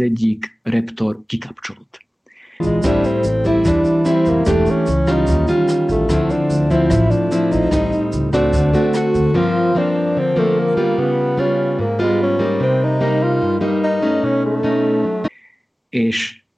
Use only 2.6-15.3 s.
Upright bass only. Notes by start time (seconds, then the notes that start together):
2.64 A#1
2.84 A1
3.25 A1
3.66 E2
4.27 F1
4.47 E1
4.87 C#2
5.28 D#2
5.89 A1
6.09 D2
6.50 D2
6.91 A1
7.52 A#1
7.72 A1
8.13 C#2
8.53 D2
9.15 D2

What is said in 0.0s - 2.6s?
egyik reptor kikapcsolt.